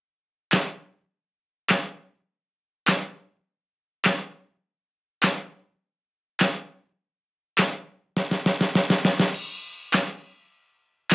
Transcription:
0.52 snare, clap
1.69 snare, clap
2.87 snare, clap
4.05 snare, clap
5.23 snare, clap
6.40 snare, clap
7.58 snare, clap
8.17 snare
8.31 snare
8.46 snare
8.61 snare
8.75 snare
8.90 snare
9.05 snare
9.20 snare
9.34 crash
9.93 snare, clap
11.10 snare, clap

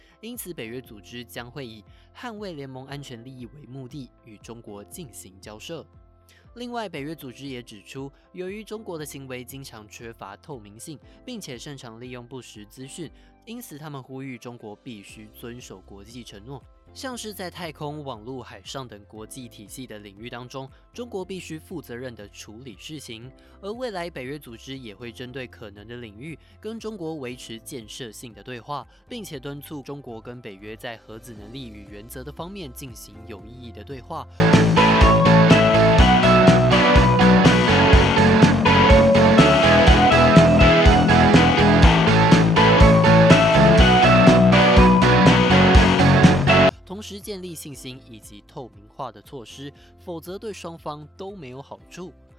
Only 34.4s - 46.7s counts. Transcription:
Already playing: A2 E3 A3 C#4 A4
34.53 A1 A2 E3, snare, open hi-hat
34.77 A1 A2 E3 A3 C#4 A4 B4, open hi-hat
35.01 A1 A2 E3 C#5, kick, open hi-hat
35.25 A1 A2 E3 A3 C#4 A4, open hi-hat
35.49 A1 A2 E3 A3 E5, snare, open hi-hat
35.73 A1 A2 E3 A3 C#4 A4, open hi-hat
35.98 B1 B2 F#3 B3 F#5, kick, open hi-hat
36.23 B1 B2 F#3 B3 D4 F#4 E5, open hi-hat
36.47 B1 B2 F#3, snare, open hi-hat
36.71 B2 F#3 B3 D4 F#4 D5, open hi-hat
36.96 B1 B2 F#3 B4, kick, open hi-hat
37.19 B1 B2 F#3 B3 D4 F#4, open hi-hat
37.44 B1 B2 F#3 B3, snare, open hi-hat
37.68 F#1 F#3 A3 C#4 A4, open hi-hat
37.92 F#1 F#3 A3 C#4, kick, open hi-hat
38.17 F#1 F#3 A3 C#4 A4, open hi-hat
38.42 F#1 F#3 A3, snare, open hi-hat
38.65 F#1 F#3 A3 C#4 A4 B4, open hi-hat
38.89 F#1 F#3 A3 C#5, kick, open hi-hat
39.14 F#1 F#3 A3 C#4 A4, open hi-hat
39.38 D2 F#3 A3 C#4 E5, snare, open hi-hat
39.63 E1 E3 G#3 B3 E4 G#4, open hi-hat
39.87 E1 E3 G#3 B3 F#5, kick, open hi-hat
40.10 E1 E3 G#3 B3 E4 G#4 E5, open hi-hat
40.36 E1 E3 G#3, snare, open hi-hat
40.59 E3 G#3 B3 E4 G#4 E5, kick, open hi-hat
40.63 B3
40.84 E1 E3 G#3 F#5, kick, open hi-hat
41.09 E1 E3 G#3 B3 E4 G#4, open hi-hat
41.33 E1 E3 G#3 B3, snare, open hi-hat
41.57 E1 E3 G#3 B3 E4 G#4, open hi-hat
41.82 A1 A2 E3 A3, kick, open hi-hat
42.07 A1 A2 E3 A3 C#4 A4, open hi-hat
42.31 A1 A2 E3, snare, open hi-hat
42.56 A1 A2 E3 A3 C#4 A4 B4, open hi-hat
42.80 A1 A2 E3 C#5, kick, open hi-hat
43.04 A1 A2 E3 A3 C#4 A4, open hi-hat
43.30 A1 A2 E3 A3 E5, snare, open hi-hat
43.54 C#2 A2 E3 A3 C#4 A4, open hi-hat
43.78 B1 B2 F#3 B3 F#5, kick, open hi-hat
44.03 B1 B2 F#3 B3 D4 F#4 E5, open hi-hat
44.27 B1 B2 F#3, snare, open hi-hat
44.52 B2 F#3 B3 D4 F#4 D5, open hi-hat
44.77 B1 B2 F#3 B4, kick, open hi-hat
45.02 B1 B2 F#3 B3 D4 F#4, open hi-hat
45.25 B1 B2 F#3 B3, snare, open hi-hat
45.50 F#1 F#2 C#3 F#3 A3 C#4 F#4, open hi-hat
45.75 F#1 F#2 C#3 F#3, kick, open hi-hat
45.99 F#1 F#2 C#3 A3 C#4 F#4, open hi-hat
46.22 F#1 F#2 C#3, snare, open hi-hat
46.47 F#1 F#2 C#3 F#3 A3 C#4 F#4 E5, open hi-hat

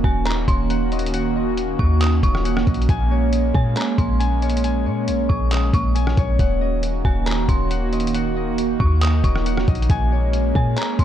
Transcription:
Already playing: D#3 A#3 C#4 F#4 D#5 F#5
0.04 D#1 F#4 G#5, kick
0.26 D#4 A#5, clap, closed hi-hat
0.48 D#1 C#4 C6, kick, closed hi-hat
0.70 F#5, closed hi-hat
0.92 D#5, closed hi-hat
0.99 closed hi-hat
1.06 closed hi-hat
1.14 F#5, closed hi-hat
1.36 D#5
1.57 closed hi-hat
1.79 D#2 F#4 C#6, kick
2.01 D#4 D#6, clap, closed hi-hat
2.23 D#1 C#4 C#6, kick, closed hi-hat
2.35 cross-stick
2.45 F#5, closed hi-hat
2.57 cross-stick
2.67 A#1 D#5, kick, closed hi-hat
2.74 closed hi-hat
2.82 closed hi-hat
2.89 A#1 G#3 G#5, kick, closed hi-hat
3.11 C#5
3.33 closed hi-hat
3.55 A#2 G#4 G#5, kick
3.77 C#4 A#5, clap, closed hi-hat
3.98 A#1 A#3 C6, kick, closed hi-hat
4.20 G#5, closed hi-hat
4.42 C#5, closed hi-hat
4.50 closed hi-hat
4.57 closed hi-hat
4.64 G#5, closed hi-hat
4.86 A#2 C#5
5.08 A#1, closed hi-hat
5.29 A#1 G#4 C#6, kick
5.52 C#4 D#6, clap, closed hi-hat
5.73 A#1 A#3 C#6, kick, closed hi-hat
5.95 G#5, closed hi-hat
6.07 cross-stick
6.17 A#1 C#5, kick, closed hi-hat
6.39 D#1 D#3 A#3 F#4 F#5, kick, closed hi-hat
6.61 D#5
6.83 closed hi-hat
7.05 D#1 F#4 G#5, kick
7.26 D#4 A#5, clap, closed hi-hat
7.49 D#1 C#4 C6, kick, closed hi-hat
7.70 F#5, closed hi-hat
7.93 D#5, closed hi-hat
8.00 closed hi-hat
8.07 closed hi-hat
8.14 D#4 F#5, closed hi-hat
8.36 D#5
8.58 closed hi-hat
8.79 D#2 F#4 C#6, kick
9.02 D#4 D#6, clap, closed hi-hat
9.24 D#1 C#4 C#6, kick, closed hi-hat
9.36 cross-stick
9.46 F#5, closed hi-hat
9.57 cross-stick
9.68 A#1 D#5, kick, closed hi-hat
9.75 closed hi-hat
9.82 closed hi-hat
9.90 A#1 G#3 C#4 G#5, kick, closed hi-hat
10.12 C#5
10.33 closed hi-hat
10.55 A#2 G#4 G#5, kick
10.77 C#4 A#5, clap, closed hi-hat
10.99 A#1 A#3 C6, kick, closed hi-hat

